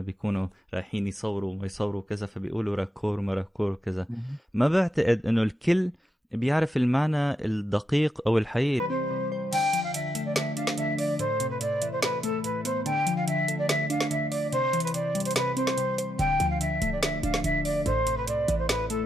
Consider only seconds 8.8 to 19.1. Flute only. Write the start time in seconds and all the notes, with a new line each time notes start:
8.90 C5
9.53 G5
9.84 F5
9.94 E5
10.26 D5
10.36 E5
10.57 F5
10.78 E5
10.98 D5
11.19 C5
11.50 B4
11.61 D5
11.92 C5
12.03 B4
12.23 A4
12.44 B4
12.65 C5
12.86 G5
13.17 F5
13.27 E5
13.59 D5
13.69 E5
13.90 F5
14.11 E5
14.31 D5
14.52 C5
14.84 B4
14.94 D5
15.25 C5
15.36 B4
15.57 C5
16.19 G5
16.50 F5
16.61 E5
16.92 D5
17.03 E5
17.23 F5
17.44 E5
17.65 D5
17.86 C5
18.17 B4
18.28 D5
18.59 C5
18.69 B4
18.90 A4